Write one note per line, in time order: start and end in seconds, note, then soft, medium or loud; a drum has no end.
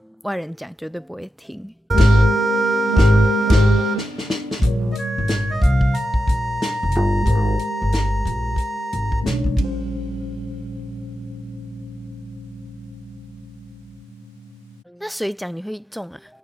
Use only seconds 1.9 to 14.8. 1.90 3.94 A#4 loud
1.94 2.19 G#3 loud
1.94 4.59 G#3 medium
1.94 3.94 C4 medium
1.94 2.21 G4 medium
1.94 3.94 G4 medium
1.94 kick loud
1.94 crash medium
1.99 2.22 G#1 loud
1.99 2.22 A#4 loud
1.99 2.24 C5 medium
1.99 snare loud
2.93 3.18 G#3 loud
2.93 3.20 G4 loud
2.93 kick loud
2.98 3.21 G#1 loud
2.98 3.21 A#4 loud
2.98 3.23 C5 loud
2.98 snare loud
3.47 3.72 G#1 loud
3.47 3.70 G#3 medium
3.47 3.71 G4 medium
3.47 kick loud
3.47 crash medium
3.52 3.72 A#4 medium
3.52 3.74 C5 loud
3.52 snare loud
3.96 4.61 B3 medium
3.96 4.61 D4 medium
3.96 snare medium
4.18 snare medium
4.30 snare loud
4.51 snare medium
4.59 4.91 A#1 medium
4.59 7.20 A#2 medium
4.59 7.21 G3 medium
4.59 kick loud
4.59 closed hi-hat medium
4.64 7.23 A#4 medium
4.64 7.24 C#5 medium
4.92 4.96 D#5 medium
4.92 closed hi-hat medium
4.98 5.51 C#5 medium
5.18 5.56 G#1 medium
5.28 snare loud
5.28 closed hi-hat medium
5.51 5.62 D#5 medium
5.62 5.90 C2 medium
5.62 5.95 F5 medium
5.62 kick medium
5.62 closed hi-hat medium
5.81 kick medium
5.94 9.19 A#5 medium
5.94 closed hi-hat medium
6.14 kick medium
6.28 6.56 A#1 medium
6.28 kick medium
6.28 closed hi-hat medium
6.62 snare loud
6.62 closed hi-hat medium
6.83 6.96 F1 medium
6.92 7.22 G1 medium
6.92 closed hi-hat medium
7.23 7.54 G#1 medium
7.23 9.18 G#3 medium
7.23 9.19 G4 medium
7.23 kick medium
7.23 closed hi-hat medium
7.28 9.21 A#4 medium
7.28 9.22 C5 medium
7.59 closed hi-hat medium
7.82 8.19 G1 medium
7.92 snare loud
7.92 closed hi-hat medium
8.25 8.54 A#1 medium
8.25 kick medium
8.25 closed hi-hat medium
8.56 kick medium
8.56 closed hi-hat medium
8.93 9.20 G#1 medium
8.93 closed hi-hat soft
9.12 kick medium
9.22 9.42 B1 medium
9.22 9.56 B2 medium
9.22 9.56 G#3 medium
9.22 9.32 C#4 soft
9.22 9.58 C#5 medium
9.22 snare medium
9.26 closed hi-hat medium
9.32 9.60 D4 medium
9.44 9.57 B1 medium
9.44 kick medium
9.50 13.96 A#2 medium
9.55 14.00 A#1 medium
9.55 13.98 G3 medium
9.55 kick medium
9.55 ride medium
9.60 14.01 C#4 medium
9.65 14.03 C5 medium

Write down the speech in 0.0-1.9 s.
外人讲绝对不会听。